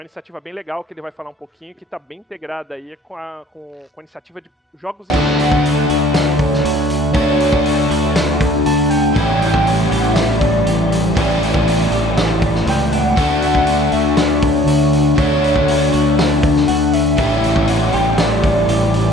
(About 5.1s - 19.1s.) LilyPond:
<<
  \new Staff \with { instrumentName = "Soft synth lead" } { \time 4/4 \key d \major \tempo 4 = 120 fis''8 fis''4 e''8 d''8 cis''4 r8 | cis''2 r4 a''8 g''8~ | g''8 g''4 fis''8 e''8 d''4 r8 | d''2 r4 g''8 fis''8~ |
fis''8 fis''4 e''8 d''8 cis''4 r8 | cis''2 r4 fis''8 e''8 | e''8 e''8 fis''8 g''8 d''2 | }
  \new Staff \with { instrumentName = "Clean electric guitar" } { \time 4/4 \key d \major a8 a4 fis'8 a4 fis'4 | a8 a4 fis'8 a4 fis'8 cis'8 | e8 e4 g'8 a4 g'4 | e8 e4 g'8 a4 g'8 d'8 |
a8 a4 fis'8 a4 fis'4 | a8 a4 fis'8 a4 fis'8 cis'8 | e8 e4 g'8 a4 g'4 | }
  \new Staff \with { instrumentName = "Overdriven electric guitar" } { \time 4/4 \key d \major <d a d' fis'>1 | <d a d' fis'>1 | <a, e g cis' g'>1 | <a, e g cis' g'>1 |
<d a d' fis'>1 | <d a d' fis'>1 | <a, e g cis' g'>1 | }
  \new Staff \with { instrumentName = "Overdriven electric guitar" } { \time 4/4 \key d \major <d a d' fis'>1 | <d a d' fis'>1 | <a, e g cis' g'>1 | <a, e g cis' g'>1 |
<d a d' fis'>1 | <d a d' fis'>1 | <a, e g cis' g'>1 | }
  \new Staff \with { instrumentName = "Fingered electric bass" } { \clef bass \time 4/4 \key d \major d,4. d,4. d,4 | d,4. d,4. d,4 | a,,4. a,,4. a,,4 | a,,4. a,,4. cis,4 |
d,4. d,4. d,4 | d,4. d,4. d,4 | a,,4. a,,4. a,,4 | }
  \new DrumStaff \with { instrumentName = "Drums" } \drummode { \time 4/4 <cymc bd>8 hho16 bd16 hho8 hho8 <hho sn>8 <hho bd>16 sn16 hho8 hho8 | <hho bd>8 hho16 bd16 hho8 hho8 <hho sn>8 <hho bd>8 hho8 hho8 | <hho bd>8 hho16 bd16 hho8 hho8 <hho sn>8 <hho bd>8 hho8 hho8 | <hho bd>8 hho16 bd16 hho8 hho8 <hho sn>8 <hho bd>16 sn16 hho8 hho8 |
<hho bd>8 hho16 bd16 hho8 hho8 <hho sn>8 <hho bd>8 hho8 hho8 | <hho bd>8 hho16 bd16 hho8 hho8 <hho sn>8 <hho bd>16 sn16 hho8 hho8 | <hho bd>8 hho16 bd16 hho8 hho8 <hho sn>8 <hho bd>8 hho8 hho8 | }
>>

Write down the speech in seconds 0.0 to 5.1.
iniciativa bem legal que ele vai falar um pouquinho, que tá bem integrada aí com a, com, com a iniciativa de jogos